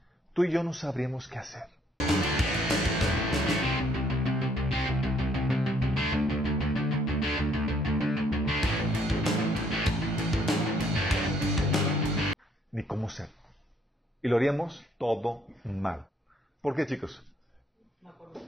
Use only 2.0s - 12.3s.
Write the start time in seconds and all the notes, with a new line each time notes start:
Already playing: D3 A3 D4
2.08 F#2, snare, crash
2.21 D2 D3 A3 D4, crash
2.38 A1 A2 E3, kick, crash
2.42 A3
2.54 A1, crash
2.68 A1, snare, crash
2.85 kick, crash
3.01 E1, kick, snare
3.16 A1
3.32 C#2, snare
3.46 A1 A2 E3 A3, snare
3.62 C2 C3 G3 C4
3.78 C2 C3 G3
3.95 C2 C3 G3
4.10 C2 C3 G3
4.26 C3 G3
4.42 C3 G3
4.57 C2 C3 G3
4.71 C2 C3 G3 C4
4.86 C2 C3 G3
5.03 C2 C3 G3
5.19 C2 C3 G3
5.34 C2 C3 G3
5.49 C3 G3
5.66 C3 G3
5.81 C#2 C3 G3
5.96 D2 D3 A3 D4
6.12 D2 D3 A3
6.28 D2 D3 A3
6.44 D2 D3 A3
6.60 D2 D3 A3
6.75 D3 A3
6.91 D3 A3
7.07 D2 D3 A3
7.22 D2 D3 A3 D4
7.37 D2 D3 A3
7.54 D2 D3 A3
7.68 D2 D3 A3
7.85 D2 D3 A3
8.01 D3 A3
8.17 D3 A3
8.32 D2 D3 A3
8.46 D2 D3 A3 D4
8.63 A1 A2 E3 A3, kick, crash
8.79 A1 A2 E3
8.94 A1 A2 E3, crash
9.10 A1 A2 E3, kick
9.24 A2 E3, snare, crash
9.39 A2 E3
9.55 A1 A2 E3, crash
9.71 A1 A2 E3 A3
9.85 A1 A2 E3, kick, crash
10.02 A1 A2 E3
10.17 A1 A2 E3, crash
10.33 A1 A2 E3, kick
10.48 A2 E3, snare, crash
10.66 A2 E3
10.80 A1 A2 E3, crash
10.95 F#1 A2 E3 A3
11.10 G1 G2 D3 G3, kick, crash
11.25 G1 G2 D3
11.41 G1 G2 D3, crash
11.57 G1 G2 D3, kick
11.72 G2 D3, snare, crash
11.88 G2 D3
12.02 G1 G2 D3, crash
12.17 G1 G2 D3 G3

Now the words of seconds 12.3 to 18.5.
ni cómo hacer. Y lo haríamos todo mal. ¿Por qué, chicos?